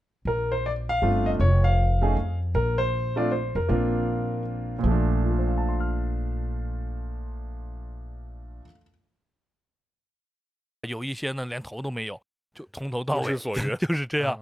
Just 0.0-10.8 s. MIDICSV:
0, 0, Header, 1, 3, 480
1, 0, Start_track
1, 0, Key_signature, -2, "major"
1, 0, Tempo, 381437
1, 325, Time_signature, 3, 2, 24, 8
1, 13635, End_track
2, 0, Start_track
2, 0, Title_t, "Grand piano"
2, 0, Program_c, 0, 0
2, 345, Note_on_c, 0, 70, 77
2, 647, Note_off_c, 0, 70, 0
2, 650, Note_on_c, 0, 72, 77
2, 820, Note_off_c, 0, 72, 0
2, 831, Note_on_c, 0, 74, 77
2, 896, Note_off_c, 0, 74, 0
2, 1124, Note_on_c, 0, 77, 97
2, 1282, Note_on_c, 0, 60, 51
2, 1283, Note_on_c, 0, 57, 52
2, 1295, Note_on_c, 0, 62, 48
2, 1299, Note_on_c, 0, 65, 59
2, 1586, Note_on_c, 0, 75, 78
2, 1611, Note_off_c, 0, 77, 0
2, 1649, Note_off_c, 0, 75, 0
2, 1764, Note_off_c, 0, 57, 0
2, 1764, Note_off_c, 0, 60, 0
2, 1769, Note_on_c, 0, 73, 81
2, 1770, Note_off_c, 0, 62, 0
2, 1772, Note_off_c, 0, 65, 0
2, 2050, Note_off_c, 0, 73, 0
2, 2066, Note_on_c, 0, 77, 91
2, 2539, Note_on_c, 0, 57, 57
2, 2545, Note_on_c, 0, 61, 52
2, 2549, Note_on_c, 0, 63, 51
2, 2551, Note_on_c, 0, 68, 67
2, 2703, Note_off_c, 0, 57, 0
2, 2706, Note_off_c, 0, 61, 0
2, 2708, Note_off_c, 0, 63, 0
2, 2709, Note_off_c, 0, 68, 0
2, 2979, Note_off_c, 0, 77, 0
2, 3208, Note_on_c, 0, 70, 78
2, 3491, Note_off_c, 0, 70, 0
2, 3499, Note_on_c, 0, 72, 91
2, 3953, Note_off_c, 0, 72, 0
2, 3976, Note_on_c, 0, 57, 59
2, 3982, Note_on_c, 0, 60, 57
2, 3986, Note_on_c, 0, 62, 58
2, 3993, Note_on_c, 0, 74, 74
2, 3994, Note_on_c, 0, 65, 65
2, 4144, Note_off_c, 0, 57, 0
2, 4146, Note_off_c, 0, 60, 0
2, 4149, Note_off_c, 0, 62, 0
2, 4152, Note_off_c, 0, 65, 0
2, 4157, Note_off_c, 0, 74, 0
2, 4172, Note_on_c, 0, 72, 66
2, 4477, Note_on_c, 0, 70, 66
2, 4484, Note_off_c, 0, 72, 0
2, 4639, Note_on_c, 0, 58, 63
2, 4647, Note_on_c, 0, 60, 55
2, 4649, Note_on_c, 0, 65, 66
2, 4650, Note_on_c, 0, 62, 52
2, 5564, Note_off_c, 0, 70, 0
2, 5982, Note_off_c, 0, 58, 0
2, 5986, Note_off_c, 0, 60, 0
2, 5987, Note_off_c, 0, 62, 0
2, 5987, Note_off_c, 0, 65, 0
2, 6024, Note_on_c, 0, 46, 57
2, 6077, Note_on_c, 0, 53, 54
2, 6128, Note_on_c, 0, 57, 53
2, 6181, Note_on_c, 0, 62, 62
2, 6581, Note_on_c, 0, 65, 40
2, 6676, Note_on_c, 0, 69, 36
2, 6777, Note_on_c, 0, 72, 37
2, 6890, Note_on_c, 0, 77, 35
2, 7017, Note_on_c, 0, 81, 34
2, 7154, Note_on_c, 0, 84, 32
2, 7301, Note_on_c, 0, 89, 33
2, 10813, Note_off_c, 0, 65, 0
2, 10825, Note_off_c, 0, 46, 0
2, 10852, Note_off_c, 0, 53, 0
2, 10861, Note_off_c, 0, 69, 0
2, 10878, Note_off_c, 0, 57, 0
2, 10904, Note_off_c, 0, 62, 0
2, 10912, Note_off_c, 0, 72, 0
2, 10968, Note_off_c, 0, 77, 0
2, 11031, Note_off_c, 0, 81, 0
2, 11100, Note_off_c, 0, 84, 0
2, 11174, Note_off_c, 0, 89, 0
2, 13635, End_track
3, 0, Start_track
3, 0, Title_t, "Upright bass"
3, 0, Program_c, 1, 32
3, 317, Note_on_c, 1, 34, 68
3, 1231, Note_off_c, 1, 34, 0
3, 1282, Note_on_c, 1, 31, 67
3, 1730, Note_off_c, 1, 31, 0
3, 1754, Note_on_c, 1, 29, 76
3, 2671, Note_off_c, 1, 29, 0
3, 2726, Note_on_c, 1, 41, 73
3, 3174, Note_off_c, 1, 41, 0
3, 3201, Note_on_c, 1, 34, 77
3, 4421, Note_off_c, 1, 34, 0
3, 4470, Note_on_c, 1, 41, 69
3, 4636, Note_off_c, 1, 41, 0
3, 4646, Note_on_c, 1, 34, 76
3, 6041, Note_off_c, 1, 34, 0
3, 6086, Note_on_c, 1, 34, 78
3, 10806, Note_off_c, 1, 34, 0
3, 13635, End_track
0, 0, End_of_file